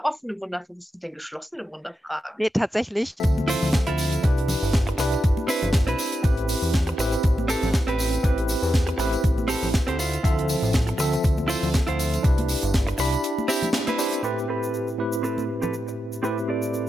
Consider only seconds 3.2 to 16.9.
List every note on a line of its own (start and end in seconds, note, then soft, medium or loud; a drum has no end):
3.20 3.56 D2 medium
3.20 4.21 F3 medium
3.20 4.21 C4 medium
3.20 4.22 A4 medium
3.20 4.21 E5 medium
3.20 kick loud
3.20 closed hi-hat medium
3.24 tambourine soft
3.24 shaker medium
3.38 high conga medium
3.38 shaker soft
3.48 3.68 E4 loud
3.48 3.68 F4 loud
3.48 3.69 C5 loud
3.48 open hi-hat loud
3.48 tambourine medium
3.48 shaker medium
3.62 3.79 D2 medium
3.62 tambourine soft
3.62 low conga medium
3.62 shaker soft
3.73 kick loud
3.73 snare loud
3.73 closed hi-hat medium
3.73 tambourine soft
3.73 shaker medium
3.87 4.18 D2 medium
3.87 4.24 E4 medium
3.87 4.24 F4 medium
3.87 4.25 A4 medium
3.87 closed hi-hat medium
3.87 shaker soft
3.98 open hi-hat loud
3.98 tambourine medium
3.98 shaker medium
4.12 closed hi-hat medium
4.12 tambourine soft
4.12 shaker soft
4.23 4.56 C2 loud
4.23 4.96 D4 medium
4.23 4.96 E4 medium
4.23 4.96 G4 medium
4.23 4.97 B4 loud
4.23 kick loud
4.23 closed hi-hat medium
4.23 tambourine soft
4.23 shaker soft
4.37 closed hi-hat soft
4.37 shaker soft
4.48 open hi-hat loud
4.48 tambourine medium
4.48 low conga medium
4.48 shaker medium
4.62 4.93 G1 loud
4.62 tambourine soft
4.62 shaker soft
4.73 kick loud
4.73 snare loud
4.73 closed hi-hat medium
4.73 shaker medium
4.87 muted clean electric guitar stroke medium
4.87 closed hi-hat soft
4.87 shaker soft
4.98 5.17 C2 loud
4.98 6.21 D4 medium
4.98 6.21 E4 medium
4.98 6.21 G4 medium
4.98 6.22 B4 medium
4.98 muted clean electric guitar stroke loud
4.98 snare soft
4.98 open hi-hat loud
4.98 tambourine medium
4.98 shaker medium
5.12 muted clean electric guitar stroke soft
5.12 closed hi-hat medium
5.12 tambourine soft
5.12 shaker soft
5.24 5.33 G1 medium
5.24 kick loud
5.24 closed hi-hat medium
5.24 tambourine soft
5.24 shaker soft
5.37 high conga medium
5.37 shaker soft
5.48 5.68 C4 loud
5.48 5.68 E4 loud
5.48 5.69 B4 loud
5.48 open hi-hat loud
5.48 tambourine medium
5.48 shaker medium
5.62 5.89 G1 loud
5.62 closed hi-hat soft
5.62 tambourine soft
5.62 low conga medium
5.62 shaker soft
5.73 kick loud
5.73 snare loud
5.73 closed hi-hat medium
5.73 tambourine soft
5.73 shaker medium
5.87 5.95 C2 medium
5.87 6.23 C4 medium
5.87 6.24 E4 medium
5.87 6.24 B4 loud
5.87 closed hi-hat medium
5.87 shaker soft
5.99 open hi-hat loud
5.99 tambourine medium
5.99 shaker medium
6.12 closed hi-hat medium
6.12 tambourine soft
6.12 shaker soft
6.23 6.56 A1 medium
6.23 6.96 C4 medium
6.23 6.96 E4 medium
6.23 6.96 G4 medium
6.23 6.97 B4 loud
6.23 kick loud
6.23 closed hi-hat medium
6.23 tambourine soft
6.23 shaker soft
6.37 closed hi-hat medium
6.37 shaker soft
6.49 open hi-hat loud
6.49 tambourine medium
6.49 shaker medium
6.62 6.93 E2 loud
6.62 tambourine soft
6.62 shaker soft
6.73 kick loud
6.73 snare loud
6.73 closed hi-hat medium
6.73 tambourine soft
6.73 shaker soft
6.87 muted clean electric guitar stroke medium
6.87 closed hi-hat medium
6.87 shaker soft
6.98 7.17 A1 loud
6.98 8.21 C4 medium
6.98 8.21 E4 medium
6.98 8.22 G4 medium
6.98 8.22 B4 medium
6.98 muted clean electric guitar stroke loud
6.98 open hi-hat loud
6.98 tambourine medium
6.98 shaker medium
7.12 muted clean electric guitar stroke soft
7.12 closed hi-hat soft
7.12 tambourine soft
7.12 shaker soft
7.23 7.56 A1 medium
7.23 kick loud
7.23 closed hi-hat medium
7.23 shaker soft
7.38 high conga medium
7.38 shaker soft
7.48 7.68 C4 loud
7.48 7.69 G4 loud
7.48 7.69 A4 loud
7.48 open hi-hat loud
7.48 tambourine medium
7.48 shaker medium
7.63 7.79 A1 medium
7.63 tambourine soft
7.63 low conga medium
7.63 shaker soft
7.74 kick loud
7.74 snare loud
7.74 closed hi-hat medium
7.74 shaker soft
7.87 8.18 A1 medium
7.87 8.37 C4 medium
7.87 8.38 G4 medium
7.87 8.38 B4 loud
7.87 closed hi-hat medium
7.87 shaker soft
7.99 open hi-hat loud
7.99 tambourine medium
7.99 shaker medium
8.13 closed hi-hat medium
8.13 tambourine soft
8.13 shaker soft
8.23 8.56 A1 loud
8.23 8.96 C4 medium
8.23 8.96 E4 medium
8.23 8.96 G4 medium
8.23 8.97 B4 loud
8.23 kick loud
8.23 closed hi-hat medium
8.23 shaker medium
8.38 closed hi-hat medium
8.38 shaker soft
8.48 open hi-hat loud
8.48 tambourine medium
8.48 shaker medium
8.63 8.93 E2 loud
8.63 tambourine soft
8.63 shaker soft
8.74 kick loud
8.74 snare loud
8.74 closed hi-hat medium
8.74 shaker soft
8.87 muted clean electric guitar stroke medium
8.87 closed hi-hat medium
8.87 shaker soft
8.98 9.17 A1 loud
8.98 9.97 C4 medium
8.98 9.97 E4 medium
8.98 9.98 G4 medium
8.98 9.98 B4 loud
8.98 muted clean electric guitar stroke loud
8.98 open hi-hat loud
8.98 tambourine medium
8.98 shaker medium
9.12 muted clean electric guitar stroke soft
9.12 closed hi-hat soft
9.12 tambourine soft
9.12 shaker soft
9.24 9.56 A1 medium
9.24 kick loud
9.24 closed hi-hat medium
9.24 shaker medium
9.38 high conga medium
9.38 shaker soft
9.48 9.68 C4 loud
9.48 9.68 G4 loud
9.48 9.69 A4 loud
9.48 open hi-hat loud
9.48 tambourine medium
9.48 shaker medium
9.62 9.79 A1 medium
9.62 tambourine soft
9.62 low conga medium
9.62 shaker soft
9.74 kick loud
9.74 snare loud
9.74 closed hi-hat medium
9.74 shaker medium
9.87 10.18 D2 medium
9.87 9.98 C4 medium
9.87 9.99 G4 medium
9.87 9.99 C5 medium
9.87 closed hi-hat medium
9.87 shaker soft
9.98 10.69 E4 medium
9.98 10.70 F4 medium
9.98 10.70 C5 loud
9.98 open hi-hat loud
9.98 tambourine medium
9.98 shaker medium
10.13 closed hi-hat medium
10.13 tambourine soft
10.13 shaker soft
10.23 10.56 D2 medium
10.23 10.97 F3 medium
10.23 10.96 C4 medium
10.23 10.97 A4 loud
10.23 10.96 E5 medium
10.23 kick loud
10.23 closed hi-hat medium
10.23 tambourine soft
10.23 shaker medium
10.38 closed hi-hat medium
10.38 shaker soft
10.49 open hi-hat medium
10.49 tambourine medium
10.49 shaker medium
10.62 10.93 A1 loud
10.62 tambourine soft
10.62 shaker soft
10.73 kick loud
10.73 snare loud
10.73 closed hi-hat loud
10.73 shaker soft
10.87 muted clean electric guitar stroke medium
10.87 closed hi-hat medium
10.87 shaker soft
10.98 11.17 D2 loud
10.98 12.22 F3 medium
10.98 12.21 C4 medium
10.98 12.22 A4 loud
10.98 12.21 E5 medium
10.98 muted clean electric guitar stroke loud
10.98 open hi-hat loud
10.98 tambourine medium
10.98 shaker medium
11.12 muted clean electric guitar stroke soft
11.12 closed hi-hat soft
11.12 tambourine soft
11.12 shaker soft
11.23 11.56 D2 medium
11.23 kick loud
11.23 closed hi-hat medium
11.23 tambourine soft
11.23 shaker medium
11.37 high conga medium
11.37 shaker soft
11.48 11.68 E4 loud
11.48 11.68 F4 loud
11.48 11.69 C5 loud
11.48 open hi-hat loud
11.48 tambourine medium
11.48 shaker medium
11.63 11.79 D2 medium
11.63 tambourine soft
11.63 low conga medium
11.63 shaker soft
11.74 kick loud
11.74 snare loud
11.74 closed hi-hat medium
11.74 tambourine soft
11.74 shaker medium
11.87 12.18 D2 medium
11.87 12.23 E4 medium
11.87 12.24 F4 medium
11.87 12.24 C5 medium
11.87 closed hi-hat medium
11.87 shaker soft
11.99 open hi-hat loud
11.99 tambourine medium
11.99 shaker medium
12.13 closed hi-hat medium
12.13 tambourine soft
12.13 shaker soft
12.23 12.56 C2 loud
12.23 12.96 D4 medium
12.23 12.96 E4 medium
12.23 12.96 G4 medium
12.23 12.97 B4 loud
12.23 kick loud
12.23 closed hi-hat medium
12.23 tambourine soft
12.23 shaker medium
12.38 closed hi-hat medium
12.38 high conga medium
12.38 shaker soft
12.48 open hi-hat loud
12.48 tambourine medium
12.48 shaker medium
12.62 12.93 G1 loud
12.62 closed hi-hat medium
12.62 tambourine soft
12.62 shaker soft
12.73 kick loud
12.73 snare loud
12.73 closed hi-hat loud
12.73 tambourine soft
12.73 shaker medium
12.87 muted clean electric guitar stroke medium
12.87 closed hi-hat soft
12.87 shaker soft
12.98 13.17 C2 loud
12.98 13.96 D4 medium
12.98 13.97 E4 medium
12.98 13.97 G4 medium
12.98 13.97 B5 medium
12.98 muted clean electric guitar stroke loud
12.98 open hi-hat loud
12.98 tambourine medium
12.98 shaker medium
13.12 muted clean electric guitar stroke soft
13.12 closed hi-hat medium
13.12 tambourine soft
13.12 shaker soft
13.24 closed hi-hat medium
13.24 tambourine soft
13.24 shaker medium
13.38 high conga medium
13.38 shaker soft
13.48 13.68 C4 loud
13.48 13.68 E4 loud
13.48 13.69 G4 loud
13.48 open hi-hat loud
13.48 tambourine medium
13.48 shaker medium
13.62 closed hi-hat medium
13.62 tambourine soft
13.62 high conga medium
13.62 low conga medium
13.62 shaker soft
13.73 snare loud
13.73 closed hi-hat medium
13.73 tambourine soft
13.73 shaker medium
13.87 14.22 C4 medium
13.87 14.24 E4 medium
13.87 14.24 B4 loud
13.87 closed hi-hat medium
13.87 high conga medium
13.87 shaker soft
13.98 14.21 D4 medium
13.98 14.21 E4 medium
13.98 14.21 G4 medium
13.98 14.21 C5 medium
13.98 open hi-hat loud
13.98 tambourine medium
13.98 shaker loud
14.12 closed hi-hat medium
14.12 tambourine soft
14.12 shaker soft
14.23 14.96 A2 medium
14.23 14.37 C4 loud
14.23 14.96 C4 medium
14.23 14.96 E4 medium
14.23 14.38 G4 medium
14.23 14.96 G4 medium
14.23 14.38 A4 medium
14.23 14.97 B4 medium
14.23 14.38 B4 loud
14.23 shaker medium
14.39 shaker soft
14.48 14.87 C4 medium
14.48 14.88 G4 medium
14.48 14.88 A4 medium
14.48 14.88 B4 medium
14.63 shaker medium
14.74 shaker medium
14.87 shaker soft
14.98 16.21 A2 medium
14.98 16.21 C4 medium
14.98 16.21 E4 medium
14.98 16.21 G4 medium
14.98 16.22 B4 medium
15.12 shaker medium
15.23 15.43 C4 medium
15.23 15.43 G4 medium
15.23 15.44 A4 medium
15.23 15.44 B4 medium
15.23 shaker medium
15.38 high conga medium
15.38 shaker soft
15.62 15.73 C4 medium
15.62 15.74 G4 medium
15.62 15.74 A4 medium
15.62 15.74 B4 medium
15.62 low conga medium
15.62 shaker medium
15.74 shaker medium
15.87 muted clean electric guitar stroke soft
15.87 shaker soft
16.12 shaker medium
16.23 16.88 A2 medium
16.23 16.37 C4 loud
16.23 16.88 C4 medium
16.23 16.88 E4 medium
16.23 16.37 G4 medium
16.23 16.88 G4 medium
16.23 16.38 A4 medium
16.23 16.38 B4 loud
16.23 16.88 B4 medium
16.23 shaker medium
16.38 shaker soft
16.48 16.87 C4 medium
16.48 16.88 G4 medium
16.48 16.88 A4 medium
16.48 16.88 D5 medium
16.62 shaker medium
16.74 shaker medium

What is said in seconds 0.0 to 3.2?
offene Wunderfragen, das sind denn geschlossene Wunderfragen. Nee, tatsächlich,